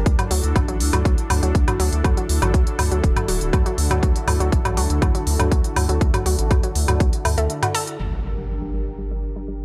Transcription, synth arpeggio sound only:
0.19 0.30 F#3 medium
0.31 0.41 F#3 medium
0.56 0.67 F#3 medium
0.68 0.78 F#3 medium
0.93 1.04 F#3 medium
1.05 1.15 F#3 medium
1.30 1.42 F#3 medium
1.43 1.52 F#3 medium
1.68 1.78 F#3 medium
1.80 1.89 F#3 medium
2.04 2.16 F#3 medium
2.17 2.26 F#3 medium
2.42 2.53 F#3 medium
2.54 2.64 F#3 medium
2.79 2.90 F#3 medium
2.92 3.01 F#3 medium
3.16 3.27 F#3 medium
3.28 3.38 F#3 medium
3.53 3.65 F#3 medium
3.66 3.75 F#3 medium
3.91 4.02 F#3 medium
4.03 4.13 F#3 medium
4.28 4.39 F#3 medium
4.40 4.49 F#3 medium
4.65 4.76 F#3 medium
4.77 4.87 F#3 medium
5.02 5.14 F#3 medium
5.15 5.24 F#3 medium
5.39 5.50 F#3 medium
5.52 5.61 F#3 medium
5.76 5.88 F#3 medium
5.89 5.98 F#3 medium
6.14 6.25 F#3 medium
6.26 6.36 F#3 medium
6.51 6.62 F#3 medium
6.63 6.73 F#3 medium
6.88 6.99 F#3 medium
7.00 7.10 F#3 medium
7.25 7.35 A3 medium
7.38 7.47 A3 loud
7.62 7.68 F#4 medium
7.75 7.80 A4 loud
7.99 8.09 G3 medium
8.24 8.36 G3 medium
8.37 8.46 G3 medium
8.62 8.73 G3 medium
8.74 8.84 G3 medium
8.99 9.10 G3 medium
9.11 9.21 G3 medium
9.36 9.47 G3 medium
9.48 9.58 G3 medium

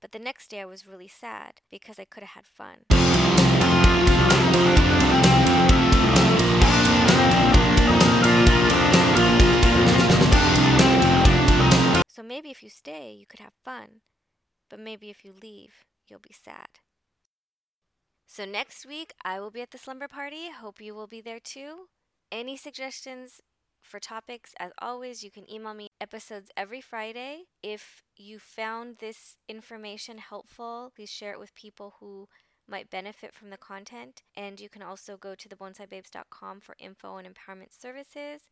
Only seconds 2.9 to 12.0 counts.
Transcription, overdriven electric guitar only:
2.91 3.13 F2 medium
2.91 3.13 C3 medium
2.91 3.14 F3 medium
3.14 3.37 F2 medium
3.14 3.36 C3 medium
3.14 3.38 F3 medium
3.37 3.59 F2 medium
3.37 3.60 C3 medium
3.37 3.61 F3 medium
3.61 3.82 F2 medium
3.61 3.83 C3 loud
3.61 3.84 F3 medium
3.84 4.05 F2 medium
3.84 4.06 C3 medium
3.84 4.07 F3 medium
4.07 4.28 F2 medium
4.07 4.29 C3 medium
4.07 4.30 F3 loud
4.29 4.52 F2 medium
4.29 4.53 C3 loud
4.29 4.54 F3 loud
4.53 4.75 F2 medium
4.53 4.75 C3 medium
4.53 4.77 F3 loud
4.76 4.98 F2 medium
4.76 4.99 C3 loud
4.76 5.00 F3 loud
4.99 5.21 F2 medium
4.99 5.22 C3 medium
4.99 5.23 F3 medium
5.23 5.44 F2 medium
5.23 5.45 C3 medium
5.23 5.46 F3 medium
5.45 5.68 F2 loud
5.45 5.68 C3 loud
5.45 5.69 F3 loud
5.69 5.90 F2 medium
5.69 5.91 C3 medium
5.69 5.92 F3 medium
5.91 6.13 F2 medium
5.91 6.14 C3 medium
5.91 6.15 F3 medium
6.14 6.37 F2 loud
6.14 6.37 C3 medium
6.14 6.38 F3 loud
6.37 6.61 A#2 loud
6.37 6.61 F3 loud
6.37 6.62 A#3 loud
6.61 6.84 A#2 medium
6.61 6.84 F3 loud
6.61 6.84 A#3 loud
6.84 7.06 A#2 medium
6.84 7.07 F3 medium
6.84 7.08 A#3 medium
7.07 7.30 A#2 medium
7.07 7.30 F3 medium
7.07 7.31 A#3 medium
7.30 7.52 A#2 medium
7.30 7.53 F3 medium
7.30 7.53 A#3 medium
7.53 7.75 A#2 medium
7.53 7.77 F3 medium
7.53 7.76 A#3 medium
7.76 7.98 A#2 medium
7.76 7.99 F3 medium
7.76 7.99 A#3 medium
7.99 8.21 A#2 medium
7.99 8.23 F3 loud
7.99 8.22 A#3 loud
8.22 8.45 A#2 medium
8.22 8.46 F3 medium
8.22 8.46 A#3 medium
8.46 8.69 A#2 medium
8.46 8.70 F3 medium
8.46 8.70 A#3 loud
8.70 8.91 A#2 medium
8.70 8.92 F3 medium
8.70 8.92 A#3 medium
8.92 9.14 A#2 medium
8.92 9.16 F3 medium
8.92 9.15 A#3 medium
9.16 9.38 A#2 medium
9.16 9.39 F3 medium
9.16 9.39 A#3 loud
9.39 9.61 A#2 medium
9.39 9.62 F3 medium
9.39 9.62 A#3 medium
9.62 9.84 A#2 medium
9.62 9.86 F3 medium
9.62 9.85 A#3 medium
9.85 10.07 A#2 medium
9.85 10.08 F3 loud
9.85 10.08 A#3 loud
10.08 10.30 A#2 medium
10.08 10.32 F3 medium
10.08 10.31 A#3 medium
10.32 10.55 F2 medium
10.32 10.55 C3 medium
10.32 10.56 F3 loud
10.55 10.77 F2 medium
10.55 10.77 C3 medium
10.55 10.79 F3 medium
10.78 11.00 F2 medium
10.78 11.00 C3 medium
10.78 11.01 F3 medium
11.01 11.23 F2 medium
11.01 11.23 C3 loud
11.01 11.25 F3 loud
11.24 11.46 F2 medium
11.24 11.47 C3 medium
11.24 11.48 F3 medium
11.47 11.69 F2 medium
11.47 11.69 C3 medium
11.47 11.71 F3 loud
11.70 11.92 F2 loud
11.70 11.92 C3 loud
11.70 11.94 F3 loud
11.93 12.02 F2 medium
11.93 12.02 C3 loud
11.93 12.02 F3 medium

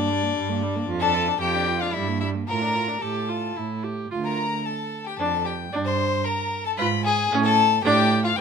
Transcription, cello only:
0.00 0.29 G2 medium
0.36 0.82 G2 loud
0.87 1.34 F2 loud
1.40 1.87 F2 loud
1.94 2.41 G2 medium
2.47 2.95 A2 medium
3.01 3.50 A2 medium
3.56 4.04 A2 medium
4.11 4.57 D2 medium
5.20 5.64 F2 medium
5.73 6.17 G2 medium
6.78 7.23 G#2 loud
7.32 7.76 A2 loud
7.84 8.29 A2 loud
8.38 8.41 A2 loud

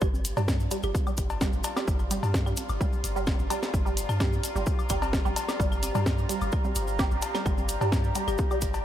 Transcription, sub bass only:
0.02 0.32 G1 loud
0.37 0.67 G2 medium
0.83 0.92 G1 loud
1.18 1.49 G1 loud
1.53 1.62 G1 loud
1.88 2.18 G1 loud
2.23 2.53 G2 medium
2.70 2.78 G1 loud
3.04 3.35 G1 medium
3.39 3.48 G1 loud
3.74 4.04 G1 loud
4.09 4.39 G2 medium
4.56 4.64 G1 loud
4.90 5.21 G1 medium
5.25 5.34 G1 loud
5.60 5.90 G1 loud
5.95 6.25 G2 medium
6.42 6.50 G1 loud
6.76 7.07 G1 loud
7.11 7.20 G1 loud
7.46 7.76 G1 loud
7.81 8.11 G2 medium
8.28 8.36 G1 loud
8.62 8.85 G1 loud

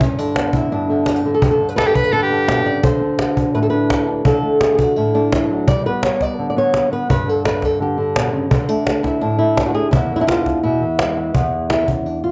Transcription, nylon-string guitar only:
0.00 0.71 G2 medium
0.00 0.18 C#4 medium
0.18 0.89 D3 medium
0.18 0.71 D4 loud
0.37 1.41 B3 soft
0.54 0.88 E4 medium
0.71 1.40 G2 medium
0.71 1.25 D4 medium
0.90 1.24 D3 medium
0.90 1.07 E4 medium
1.07 1.16 F#4 medium
1.16 1.34 G4 medium
1.25 1.59 D3 medium
1.34 1.43 A4 medium
1.42 2.82 G2 medium
1.42 1.50 G4 loud
1.51 1.69 A4 medium
1.60 2.12 D3 medium
1.69 1.75 B4 loud
1.76 1.86 B4 loud
1.86 2.04 A4 loud
2.04 2.12 B4 loud
2.13 2.29 D3 medium
2.13 2.83 B4 loud
2.30 2.82 D3 medium
2.48 2.65 B2 medium
2.66 2.84 C#3 medium
2.66 2.84 D5 loud
2.83 4.24 D3 medium
2.83 3.54 C5 loud
3.01 3.72 D4 medium
3.20 4.24 F#4 soft
3.54 4.24 A2 medium
3.54 3.62 B4 loud
3.63 3.69 A4 medium
3.70 4.07 D4 medium
3.70 4.26 B4 loud
4.07 4.42 D4 medium
4.25 5.32 D3 medium
4.25 4.61 A4 loud
4.43 5.13 A3 medium
4.61 4.74 G#4 medium
4.75 4.80 G#4 medium
4.80 4.96 F#4 medium
4.96 5.67 A2 medium
4.96 5.50 E4 medium
5.14 5.65 A3 medium
5.14 5.68 D4 medium
5.33 5.49 E3 medium
5.50 5.68 F#3 medium
5.68 7.08 G3 medium
5.68 5.85 D5 loud
5.86 6.55 B3 medium
5.86 6.03 B4 loud
6.05 6.22 C#5 medium
6.22 6.49 D5 loud
6.39 7.07 D3 medium
6.50 6.57 D5 medium
6.56 6.91 B3 medium
6.56 6.92 C#5 loud
6.92 7.07 B3 medium
6.92 7.09 B4 medium
7.09 8.49 G2 medium
7.09 7.29 B4 loud
7.27 7.79 D3 medium
7.27 7.46 A4 loud
7.46 7.65 B4 medium
7.65 7.81 A4 medium
7.80 7.96 D3 medium
7.80 8.52 G4 medium
7.98 8.49 D3 medium
8.16 8.33 B2 medium
8.33 8.51 C#3 medium
8.50 9.93 D3 medium
8.50 8.69 C4 medium
8.69 8.86 A3 medium
8.69 9.20 D4 loud
8.87 9.38 A3 soft
9.03 9.37 E4 medium
9.21 9.93 A2 medium
9.21 9.57 D4 loud
9.39 9.74 A3 medium
9.39 9.66 E4 medium
9.59 9.92 D4 soft
9.66 9.74 F#4 medium
9.75 9.91 A3 medium
9.75 9.91 G#4 loud
9.91 11.33 E2 medium
9.91 10.15 E4 loud
10.11 10.80 E3 medium
10.16 10.58 D4 medium
10.16 10.20 E4 loud
10.21 10.27 E4 medium
10.27 10.63 F4 loud
10.63 10.82 B2 medium
10.63 11.35 E4 medium
10.82 11.15 E3 medium
11.01 11.34 G#3 soft
11.17 11.33 E3 medium
11.34 12.31 E2 medium
11.34 11.88 B3 soft
11.34 11.69 G#4 soft
11.70 11.88 E4 medium
11.88 12.06 C#4 medium
12.06 12.23 D4 medium
12.24 12.31 F4 medium

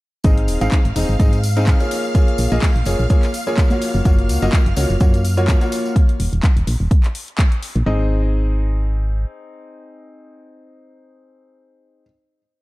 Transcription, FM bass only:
0.24 0.50 G#1 medium
0.48 0.57 D#1 medium
0.61 0.69 G#1 medium
0.85 0.93 G#1 medium
0.96 1.05 D#1 loud
1.09 1.16 G#1 medium
1.20 1.74 G#2 medium
2.39 2.48 A#1 medium
2.52 2.59 A#1 medium
2.76 2.83 A#1 medium
2.86 2.95 F1 loud
2.99 3.07 A#1 medium
3.94 4.02 F#1 medium
4.05 4.31 F#1 medium
4.29 4.38 C#2 medium
4.42 4.50 F#1 medium
4.66 4.74 F#1 medium
4.77 4.86 C#2 loud
4.90 4.97 F#1 medium
5.01 5.55 F#2 medium
6.20 6.29 D#1 medium
6.33 6.40 D#1 medium
6.57 6.64 D#1 medium
6.67 6.76 A#1 loud
6.80 6.88 D#1 medium
7.76 7.83 A#1 medium
7.86 9.25 G#1 medium

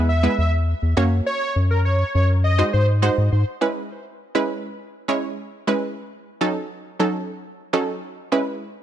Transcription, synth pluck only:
0.23 0.58 G#3 medium
0.23 0.58 B3 medium
0.23 0.58 E4 medium
0.23 0.58 B4 medium
0.97 1.91 A#3 medium
0.97 1.91 C#4 medium
0.97 1.91 F#4 medium
0.97 1.91 C#5 loud
2.58 2.79 G#3 medium
2.58 2.79 D#4 medium
2.58 2.79 F#4 medium
2.58 2.79 C5 medium
3.02 3.30 G#3 loud
3.02 3.30 D#4 medium
3.02 3.30 F#4 medium
3.02 3.30 C5 loud
3.61 3.96 G#3 medium
3.61 3.96 C#4 medium
3.61 3.96 E4 medium
3.61 3.96 B4 medium
4.35 4.69 G#3 medium
4.35 4.69 C#4 medium
4.35 4.70 E4 medium
4.35 4.70 B4 loud
5.08 5.36 G#3 loud
5.08 5.36 C#4 medium
5.08 5.36 E4 medium
5.08 5.36 C#5 loud
5.67 5.97 G#3 medium
5.67 5.97 C#4 medium
5.67 5.97 E4 medium
5.67 5.97 B4 loud
6.41 6.68 F#3 medium
6.41 6.69 C#4 medium
6.41 6.69 D#4 medium
6.41 6.69 A4 loud
7.00 7.34 F#3 medium
7.00 7.34 C#4 medium
7.00 7.34 D#4 medium
7.00 7.34 A4 loud
7.73 8.01 F#3 medium
7.73 8.01 C#4 medium
7.73 8.01 D#4 medium
7.73 8.01 A4 loud
8.32 8.66 G#3 medium
8.32 8.66 C#4 medium
8.32 8.67 E4 medium
8.32 8.67 B4 medium

